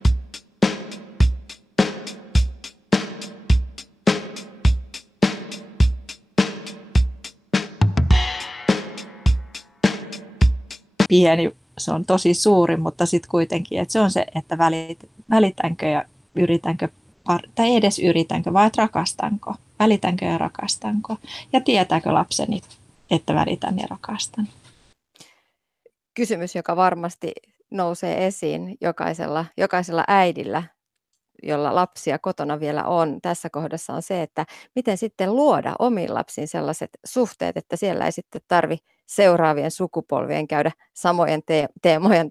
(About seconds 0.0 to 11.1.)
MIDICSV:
0, 0, Header, 1, 2, 480
1, 0, Start_track
1, 0, Tempo, 576369
1, 996, Time_signature, 4, 2, 24, 8
1, 9210, End_track
2, 0, Start_track
2, 0, Title_t, "Drums"
2, 40, Note_on_c, 9, 42, 75
2, 43, Note_on_c, 9, 36, 77
2, 123, Note_off_c, 9, 42, 0
2, 127, Note_off_c, 9, 36, 0
2, 282, Note_on_c, 9, 42, 57
2, 365, Note_off_c, 9, 42, 0
2, 518, Note_on_c, 9, 42, 76
2, 522, Note_on_c, 9, 38, 107
2, 601, Note_off_c, 9, 42, 0
2, 605, Note_off_c, 9, 38, 0
2, 762, Note_on_c, 9, 42, 56
2, 846, Note_off_c, 9, 42, 0
2, 1002, Note_on_c, 9, 42, 79
2, 1003, Note_on_c, 9, 36, 97
2, 1085, Note_off_c, 9, 42, 0
2, 1087, Note_off_c, 9, 36, 0
2, 1245, Note_on_c, 9, 42, 53
2, 1328, Note_off_c, 9, 42, 0
2, 1486, Note_on_c, 9, 42, 80
2, 1490, Note_on_c, 9, 38, 105
2, 1569, Note_off_c, 9, 42, 0
2, 1573, Note_off_c, 9, 38, 0
2, 1722, Note_on_c, 9, 42, 60
2, 1806, Note_off_c, 9, 42, 0
2, 1957, Note_on_c, 9, 42, 83
2, 1959, Note_on_c, 9, 36, 78
2, 2041, Note_off_c, 9, 42, 0
2, 2042, Note_off_c, 9, 36, 0
2, 2198, Note_on_c, 9, 42, 65
2, 2281, Note_off_c, 9, 42, 0
2, 2434, Note_on_c, 9, 42, 83
2, 2439, Note_on_c, 9, 38, 113
2, 2518, Note_off_c, 9, 42, 0
2, 2522, Note_off_c, 9, 38, 0
2, 2677, Note_on_c, 9, 42, 60
2, 2760, Note_off_c, 9, 42, 0
2, 2911, Note_on_c, 9, 42, 78
2, 2914, Note_on_c, 9, 36, 95
2, 2994, Note_off_c, 9, 42, 0
2, 2997, Note_off_c, 9, 36, 0
2, 3148, Note_on_c, 9, 42, 56
2, 3231, Note_off_c, 9, 42, 0
2, 3388, Note_on_c, 9, 42, 73
2, 3392, Note_on_c, 9, 38, 95
2, 3471, Note_off_c, 9, 42, 0
2, 3475, Note_off_c, 9, 38, 0
2, 3634, Note_on_c, 9, 42, 55
2, 3717, Note_off_c, 9, 42, 0
2, 3871, Note_on_c, 9, 42, 73
2, 3872, Note_on_c, 9, 36, 80
2, 3954, Note_off_c, 9, 42, 0
2, 3956, Note_off_c, 9, 36, 0
2, 4114, Note_on_c, 9, 42, 62
2, 4197, Note_off_c, 9, 42, 0
2, 4349, Note_on_c, 9, 42, 79
2, 4354, Note_on_c, 9, 38, 105
2, 4433, Note_off_c, 9, 42, 0
2, 4437, Note_off_c, 9, 38, 0
2, 4594, Note_on_c, 9, 42, 62
2, 4677, Note_off_c, 9, 42, 0
2, 4832, Note_on_c, 9, 42, 74
2, 4833, Note_on_c, 9, 36, 100
2, 4915, Note_off_c, 9, 42, 0
2, 4916, Note_off_c, 9, 36, 0
2, 5071, Note_on_c, 9, 42, 54
2, 5154, Note_off_c, 9, 42, 0
2, 5313, Note_on_c, 9, 42, 79
2, 5317, Note_on_c, 9, 38, 98
2, 5396, Note_off_c, 9, 42, 0
2, 5400, Note_off_c, 9, 38, 0
2, 5551, Note_on_c, 9, 42, 57
2, 5634, Note_off_c, 9, 42, 0
2, 5789, Note_on_c, 9, 42, 84
2, 5793, Note_on_c, 9, 36, 85
2, 5873, Note_off_c, 9, 42, 0
2, 5876, Note_off_c, 9, 36, 0
2, 6033, Note_on_c, 9, 42, 69
2, 6116, Note_off_c, 9, 42, 0
2, 6276, Note_on_c, 9, 38, 59
2, 6359, Note_off_c, 9, 38, 0
2, 6508, Note_on_c, 9, 45, 85
2, 6592, Note_off_c, 9, 45, 0
2, 6640, Note_on_c, 9, 43, 75
2, 6724, Note_off_c, 9, 43, 0
2, 6750, Note_on_c, 9, 49, 90
2, 6751, Note_on_c, 9, 36, 100
2, 6833, Note_off_c, 9, 49, 0
2, 6835, Note_off_c, 9, 36, 0
2, 6997, Note_on_c, 9, 42, 49
2, 7081, Note_off_c, 9, 42, 0
2, 7231, Note_on_c, 9, 42, 66
2, 7235, Note_on_c, 9, 38, 99
2, 7314, Note_off_c, 9, 42, 0
2, 7318, Note_off_c, 9, 38, 0
2, 7475, Note_on_c, 9, 42, 54
2, 7558, Note_off_c, 9, 42, 0
2, 7712, Note_on_c, 9, 36, 77
2, 7712, Note_on_c, 9, 42, 74
2, 7795, Note_off_c, 9, 36, 0
2, 7795, Note_off_c, 9, 42, 0
2, 7950, Note_on_c, 9, 42, 55
2, 8033, Note_off_c, 9, 42, 0
2, 8190, Note_on_c, 9, 42, 75
2, 8195, Note_on_c, 9, 38, 108
2, 8274, Note_off_c, 9, 42, 0
2, 8278, Note_off_c, 9, 38, 0
2, 8432, Note_on_c, 9, 42, 56
2, 8515, Note_off_c, 9, 42, 0
2, 8669, Note_on_c, 9, 42, 69
2, 8675, Note_on_c, 9, 36, 104
2, 8753, Note_off_c, 9, 42, 0
2, 8758, Note_off_c, 9, 36, 0
2, 8916, Note_on_c, 9, 42, 57
2, 8999, Note_off_c, 9, 42, 0
2, 9157, Note_on_c, 9, 42, 76
2, 9161, Note_on_c, 9, 38, 105
2, 9210, Note_off_c, 9, 38, 0
2, 9210, Note_off_c, 9, 42, 0
2, 9210, End_track
0, 0, End_of_file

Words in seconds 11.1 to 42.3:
pieni, se on tosi suuri, mutta sitten kuitenkin, että se on se, että välit, välitänkö ja yritänkö, tai edes yritänkö, vai että rakastanko, välitänkö ja rakastanko, ja tietääkö lapseni, että välitän ja rakastan. Kysymys, joka varmasti nousee esiin jokaisella, jokaisella äidillä, jolla lapsia kotona vielä on tässä kohdassa, on se, että miten sitten luoda omiin lapsiin sellaiset suhteet, että siellä ei sitten tarvi seuraavien sukupolvien käydä samojen te- teemojen